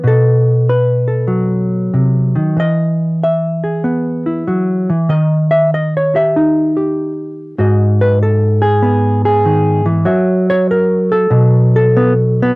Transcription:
hollow-body jazz guitar
Already playing: B3
0.04 B2 A4
0.69 B4
1.08 A4
1.27 F#3
1.94 C3
2.35 D#3
2.57 E3 D#5
3.23 E5
3.64 G#4
3.84 B3
4.26 E4
4.47 F#3
4.90 E3
5.09 D#3 D#5
5.51 E5
5.74 D#5
5.97 C#5
6.15 G4 E5
6.36 D#4
6.77 G4
7.58 G#2 F#4 D#5
8.01 B4
8.23 A4
8.62 G#4
8.82 B3
9.25 G#4
9.45 D#3
9.86 E3
10.05 F#3 C#5 E5
10.50 C#5
10.71 A#4
11.12 A4
11.30 B2 F#3
11.76 A4
11.97 B3
12.43 B3

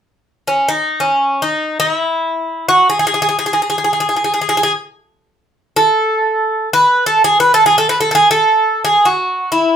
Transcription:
bouzouki
0.47 C#4
0.69 D#4
1.00 C#4
1.42 D#4
1.80 D#4
1.91 E4
2.69 F#4
2.90 G#4
2.99 G#4
3.07 G#4
3.14 G#4
3.22 G#4
3.29 G#4
3.39 G#4
3.46 G#4
3.53 G#4
3.62 G#4
3.70 G#4
3.78 G#4
3.84 G#4
3.93 G#4
4.00 G#4
4.09 G#4
4.16 G#4
4.24 G#4
4.34 G#4
4.41 G#4
4.49 G#4
4.57 G#4
4.63 G#4
5.76 A4
6.73 B4
7.06 A4
7.24 G#4
7.40 B4
7.54 A4
7.66 G#4
7.78 A4
7.89 B4
8.01 A4
8.11 G#4 A4
8.31 A4
8.85 G#4
9.05 F#4
9.52 E4

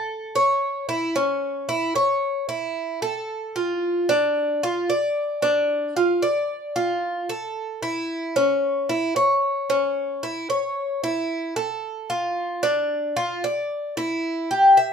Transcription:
cuban tres
Already playing: A4
0.35 C#5
0.89 E4
1.16 C#4
1.69 E4
1.96 C#5
2.49 E4
3.02 A4
3.56 F4
4.09 D4
4.63 F4
4.90 D5
5.42 D4
5.96 F4
6.22 D5
6.76 F4
7.29 A4
7.83 E4
8.36 C#4
8.89 E4
9.16 C#5
9.70 C#4
10.23 E4
10.50 C#5
11.04 E4
11.56 A4
12.10 F4
12.63 D4
13.17 F4
13.44 D5
13.97 E4
14.51 G4
14.77 E5

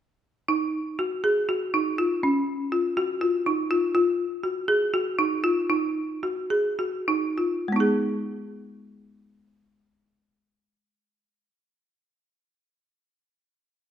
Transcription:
marimba
0.48 D#4
0.99 F#4
1.24 G#4
1.49 F#4
1.74 D#4
1.98 F4
2.23 C#4
2.72 F4
2.97 F#4
3.21 F4
3.46 D#4
3.71 F4
3.95 F4
4.43 F#4
4.68 G#4
4.94 F#4
5.19 D#4
5.44 F4
5.70 D#4
6.23 F#4
6.50 G#4
6.79 F#4
7.08 D#4
7.38 F4
7.68 G#3
7.72 B3 D#4
7.80 G#4

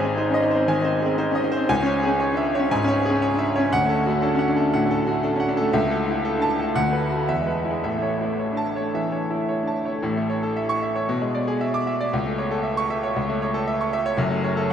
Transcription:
grand piano
Already playing: G#1 G#2 C4 C5 G#5
0.00 G#4
0.05 C4
0.17 D#4 C5
0.30 C#4 D#5
0.42 D#4
0.51 C5
0.55 C4
0.68 D#3 G#5
0.80 C4
0.84 C5
1.02 C4 G#4
1.18 D#4 C5
1.31 C#4 D#5
1.44 D#4
1.52 C5
1.57 C4
1.69 C#2 G#5
1.82 C#4 C#5
2.03 G#4
2.07 C#4
2.20 C#5
2.33 D4
2.37 E5
2.55 C#5
2.59 C#4
2.71 G#2 G#5
2.84 C#4 C#5
3.05 G#4
3.10 C#4
3.22 C#5
3.34 D4
3.39 E5
3.56 C#4 C#5
3.72 D2 F#5
3.85 A3 A4
4.06 A3 F#4
4.22 D4 A4
4.35 C#4
4.39 F#5
4.48 D4
4.57 A4
4.61 A3
4.74 A2 F#5
4.86 A3
4.91 A4
5.07 F#4
5.12 A3
5.23 D4 A4
5.36 C#4
5.40 F#5
5.48 D4
5.57 A4
5.62 A3
5.73 C#2 E5
5.87 A3
5.91 A4
6.08 E4
6.12 A3
6.25 A4
6.37 D4
6.42 A5
6.59 A3 A4
6.76 D2 F#5
6.89 A3 B4
7.10 F#4
7.15 A3
7.28 E2 E5
7.42 G#3
7.47 B4
7.65 E4
7.70 G#3
7.83 A1 A2 E5
7.98 A3 C#5
8.21 A3 E4
8.39 C#5
8.52 D4
8.57 A5
8.76 C#5
8.81 A3
8.95 E3 E5
9.08 A3 C#5
9.30 E4
9.35 A3
9.49 C#5
9.63 D4
9.67 A5
9.85 C#5
9.90 A3
10.02 A1 A2
10.17 A3
10.30 C#5
10.43 A4
10.57 E5
10.69 C#6
10.82 E5
10.96 C#5
11.09 B2
11.22 G#3
11.35 D5
11.47 G#4
11.61 E5
11.74 D6
11.87 E5
12.01 D5
12.13 C#2
12.26 A3
12.38 C#5
12.51 A4
12.63 E5
12.77 C#6
12.90 E5
13.03 C#5
13.16 C#2
13.29 A3
13.42 C#5
13.54 A4
13.67 E5
13.81 C#6
13.93 E5
14.06 C#5
14.17 F#1 F#2
14.31 A3
14.44 C#5
14.57 A4

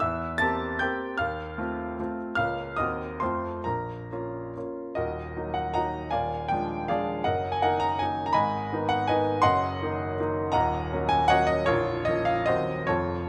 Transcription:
grand piano
0.00 E2 E5 E6
0.38 A#3 C4 G4 A5 A6
0.79 A#3 C4 G4 G5 G6
1.18 D#2 F5 F6
1.58 A3 C4 F4
2.00 A3 C4 F4
2.35 C#2 A#3 C#4 F4 F5 F6
2.76 D#2 A#3 C4 D#5 D#6
2.80 F#4
3.20 F2 A3 C4 F4 C5 C6
3.64 A#1 A#4 A#5
4.12 A#3 C#4 F4
4.57 A#3 C#4 F4
4.95 D#1 D#2 F#4 A#4 D#5
5.37 F#3 A#3 D#4
5.54 F#5
5.74 F#3 A#3 D#4 D#5 F#5 A#5
6.11 D#1 D#2 D5 F5 G#5
6.49 F3 G#3 D4 G5
6.88 F3 G#3 D4 G#4 D5 F5
7.24 F#1 F#2 A#4 D#5 F#5
7.52 G#5
7.62 D#3 A#3 D#4 A#4 D#5 F#5
7.80 A#5
7.99 D#3 A#3 D#4 G#5
8.26 A#5
8.33 G#1 G#2 D#5 G#5 B5
8.73 D#3 B3 D#4
8.89 F#5
9.07 D#3 B3 D#4 B4 D#5 G#5
9.42 F#1 F#2 D#5 F#5 C6
9.82 D#3 A#3 D#4
10.19 D#3 A#3 D#4
10.52 D#1 D#2 D#5 F#5 A#5
10.93 F#3 A#3 C#4
11.09 G#5
11.28 F#3 A#3 C#4 C#5 D#5 F#5
11.47 D#5
11.66 A#0 A#1 F4 A#4 C#5
12.05 F3 A#3 C#4 D#5
12.25 F5
12.46 D#1 D#2 F#3 C4 F#4 C5 D#5
12.87 F1 F2 F4 A4 C#5

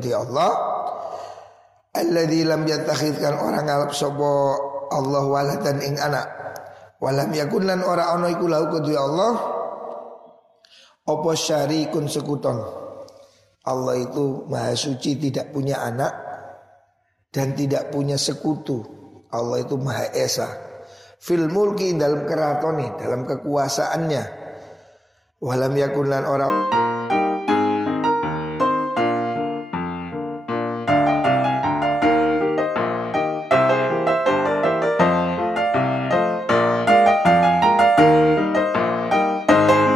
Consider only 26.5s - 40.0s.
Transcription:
upright piano
Already playing: C5 C6
26.72 A#2 A#4 A#5
27.10 G3 A#3 D#4 G4 G5
27.48 G#2 C4 G#4 G#5
27.86 D#3 C4 D#4
28.04 A#4 A#5
28.23 D#2
28.60 D#3 C4 D#4 C5 C6
28.96 A#2 D4 F4 F5
29.35 D3 A#3
29.73 F2
30.12 D3 A#3
30.48 A#2 D4
30.87 D2 D3 D5 F5
31.07 D#5 G5
31.24 C2 C3 D5 F5
31.44 F5 G#5
31.63 D2 D3 G5 A#5
31.82 D5 F5
32.02 D#2 D#3 A#4 F5
32.40 D#3 A#3 G4
32.58 C5 D#5
32.76 A#1 A#2
33.14 D#3 A#3 G4 D#5 G5
33.51 C2 C3 C5 E5
33.69 G#4 C5
33.90 E3 A#3 G4
34.07 C5 E5
34.26 G1 G2 G4 C5
34.45 A#4 D5
34.63 E3 A#3 G4 C5 E5
34.82 A#4 D5
34.99 F2 F3 C5 D#5
35.37 F3 A3 F4
35.56 D5 F5
35.74 C2 C3
36.11 F3 A3 F4 C5 D#5
36.49 A#1 A#2 A#4 D5
36.87 G#3 A#3 F4 D5 F5
37.06 D#5 G5
37.25 F2 F3 D5 F5
37.43 F5 G#5
37.62 G#3 A#3 F4 G5 A#5
37.79 D5 F5
37.97 D#2 D#3 A#4 F5
38.37 G3 A#3 D#4
38.55 C5 D#5
38.74 A#1 A#2
39.11 G3 A#3 D#4 D#5 G5
39.48 G#1 G#2 C5 D#5
39.69 G#4 C5
39.86 G#3 C4 D#4

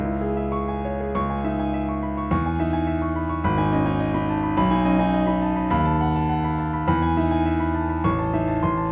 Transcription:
grand piano
Already playing: C#2
0.05 E4
0.21 G#4
0.37 E5
0.52 C#6
0.68 G#5
0.85 C#5
1.00 G#4
1.15 C#2 C#6
1.30 G#5
1.44 D#4 E5
1.59 G#5
1.74 E5
1.89 C#6
2.03 B5
2.17 C#6
2.31 E2 C#6
2.46 G#5
2.59 D#4 E5
2.73 G#5
2.87 E5
3.02 C#6
3.16 B5
3.29 C#6
3.44 G#1 B5
3.57 D#4 G#5
3.72 C#4 D#5
3.85 D#4 G#5
4.00 D#5
4.14 D#4 B5
4.29 A5
4.43 B5
4.57 B1 B5
4.70 D#4 G#5
4.85 C#4 D#5
4.99 D#4 G#5
5.14 D#5
5.27 D#4 B5
5.42 A5
5.56 B5
5.70 D#2 B5
5.85 A5
6.01 F#5
6.16 A5
6.29 F#5
6.44 B5
6.58 A5
6.73 B5
6.88 E2 B5
7.02 G#5
7.17 D#4 E5
7.31 G#5
7.46 E5
7.60 B5
7.74 A5
7.89 B5
8.04 A1 C#6
8.19 A5
8.33 D#4 E5
8.48 A5
8.63 A1 C6
8.77 A5

